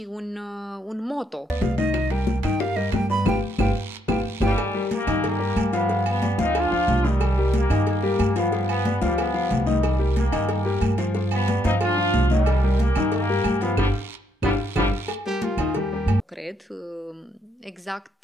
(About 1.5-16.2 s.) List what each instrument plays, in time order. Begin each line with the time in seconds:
Already playing: upright bass D2, upright piano B3 B4 D5, flute D5
1.61 upright bass C2, flute F5, high bongo, low bongo, high conga, high timbale, low timbale, short guiro
1.78 upright piano D#3 D#4 D#5, flute D#5, high bongo, high conga, high timbale, short guiro
1.94 high bongo, high conga, high timbale, long guiro, claves
2.10 upright piano G3 G4 A#4, flute G5, high bongo, high conga, high timbale
2.27 high bongo, high conga, short guiro
2.43 upright bass G2, upright piano D#3 D#4 D#5, flute G5, high bongo, low conga, high timbale, short guiro, claves
2.60 upright piano G3 G4 A#4, flute F5, high bongo, high conga, long guiro
2.76 upright piano G3 G4 A#4, flute D#5, high conga
2.92 upright bass G2, flute G5, high bongo, low bongo, high conga, high timbale, low timbale, short guiro, claves
3.10 upright piano B3 B4 D5, flute B5, high bongo, high conga, short guiro
3.25 upright bass G1, upright piano F4 G4 B4, flute G5, low bongo, high conga, high timbale, long guiro, claves
3.58 upright bass G1, upright piano F4 G4 B4, flute G5, low bongo, high conga, high timbale, long guiro, claves
4.08 upright bass G1, upright piano F4 G4 B4, flute G5, low bongo, high conga, high timbale, long guiro, claves
4.40 upright bass G1, trombone section D#3, upright piano F4 G4 B4, flute G5, low bongo, high conga, high timbale, long guiro, claves
4.44 trombone section G3
4.58 cowbell, low agogo, long guiro, claves
4.74 upright piano G3 G4 A#4, high conga
4.91 trombone section G3 A#3, cowbell, high conga, low agogo, short guiro
5.07 upright bass G2, upright piano D#3 D#4 D#5, cowbell, low conga, low agogo, short guiro, claves
5.24 trombone section G3 A#3, cowbell, high conga, low conga, low agogo, long guiro
5.39 upright piano G3 G4 A#4, high conga
5.56 upright bass G2, cowbell, high conga, low agogo, short guiro, claves
5.73 upright piano F3 F4 F5, trombone section G3 B3, cowbell, low agogo, short guiro
5.89 upright piano F3 F4 F5, cowbell, high conga, long guiro
6.06 trombone section G3 B3, high conga, low agogo, claves
6.22 upright piano B3 B4 D5, cowbell, high conga, low agogo, short guiro
6.38 upright bass D2, upright piano F3 F4 F5, trombone section C4 D#4, cowbell, high conga, short guiro
6.55 trombone section D4 F4, cowbell, high conga, low agogo, long guiro, claves
6.71 upright bass D2, upright piano F3 F4 F5, high conga
6.88 upright bass C2, cowbell, high conga, low timbale, low agogo, short guiro
7.04 upright piano D#3 D#4 D#5, trombone section D#3 G3, high conga, short guiro
7.21 cowbell, high conga, low agogo, long guiro, claves
7.38 upright piano G3 G4 A#4, high conga
7.54 trombone section G3 A#3, cowbell, high conga, low agogo, short guiro
7.70 upright bass G2, upright piano D#3 D#4 D#5, cowbell, low conga, low agogo, short guiro, claves
7.86 trombone section G3 A#3, cowbell, high conga, low agogo, long guiro
8.03 upright piano G3 G4 A#4, high conga
8.19 upright bass G2, cowbell, high conga, low agogo, short guiro, claves
8.36 upright piano F3 F4 F5, trombone section G3 B3, cowbell, low agogo, short guiro
8.52 upright piano F3 F4 F5, cowbell, high conga, long guiro
8.69 trombone section G3 B3, high conga, low agogo, claves
8.85 upright piano B3 B4 D5, cowbell, high conga, low agogo, short guiro
9.01 upright bass D2, trombone section D#3 G3, upright piano F3 F4 F5, cowbell, high conga, short guiro
9.18 trombone section G3 B3, cowbell, high conga, low agogo, long guiro, claves
9.34 upright piano F3 F4 F5, high conga
9.51 upright bass C2, cowbell, high conga, low timbale, low agogo, short guiro
9.66 upright piano D#3 D#4 D#5, trombone section D#3 G3, high conga, short guiro
9.83 cowbell, high conga, low agogo, long guiro, claves
9.99 upright piano G3 G4 A#4, high conga
10.16 trombone section G3 A#3, cowbell, high conga, low agogo, short guiro
10.32 upright bass G2, upright piano D#3 D#4 D#5, cowbell, low conga, low agogo, short guiro, claves
10.49 trombone section G3 A#3, cowbell, high conga, low agogo, long guiro
10.65 upright piano G3 G4 A#4, high conga
10.81 upright bass G2, cowbell, high conga, low agogo, short guiro, claves
10.98 upright piano F3 F4 F5, cowbell, high conga, low agogo, short guiro
11.14 upright piano F3 F4 F5, cowbell, high conga, long guiro
11.31 trombone section G3 B3, high conga, low agogo, claves
11.48 upright piano B3 B4 D5, cowbell, high conga, low agogo, short guiro
11.64 upright bass G2, upright piano F3 F4 F5, trombone section C4 D#4, cowbell, high conga, short guiro
11.81 trombone section D4 F4, cowbell, high conga, low agogo, long guiro, claves
11.97 upright piano F3 F4 F5, high conga
12.13 upright bass C2, cowbell, high conga, low timbale, low agogo, short guiro
12.30 upright piano D#3 D#4 D#5, trombone section D#3 G3, high conga, short guiro
12.46 cowbell, low agogo, long guiro, claves
12.64 upright piano G3 G4 A#4, high conga
12.78 trombone section G3 A#3, cowbell, high conga, low agogo, short guiro
12.95 upright bass G2, upright piano D#3 D#4 D#5, cowbell, low conga, low agogo, short guiro, claves
13.12 trombone section G3 A#3, cowbell, high conga, low agogo, long guiro
13.30 upright piano G3 G4 A#4, high conga
13.44 upright bass G2, cowbell, high conga, low agogo, short guiro, claves
13.61 upright piano F3 F4 F5, trombone section G3 B3, cowbell, high conga, low agogo, short guiro
13.77 upright bass G1, trombone section F3 G3 B3, upright piano D4 F4 G4, cowbell, low conga, high timbale, long guiro, claves
14.42 upright bass G1, trombone section F3 G3 B3, upright piano D4 F4 G4, cowbell, low conga, high timbale, long guiro, claves
14.76 upright bass G1, trombone section F3 G3 B3, upright piano D4 F4 G4, cowbell, low conga, high timbale, long guiro, claves
15.08 cowbell, high conga, low agogo, claves
15.26 upright piano G3 G4 A#4, trumpet G4, high conga
15.41 trumpet F4, cowbell, high conga, low agogo
15.57 upright bass D#2, upright piano D#3 D#4 D#5, cowbell, low conga, low agogo, claves
15.74 upright piano G3 G4 A#4, trumpet G4, cowbell, high conga, low conga, low agogo
15.92 upright piano G3 G4 A#4, high conga
16.06 upright bass G2, cowbell, high conga, low timbale, low agogo, claves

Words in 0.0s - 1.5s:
un, uh, un moto,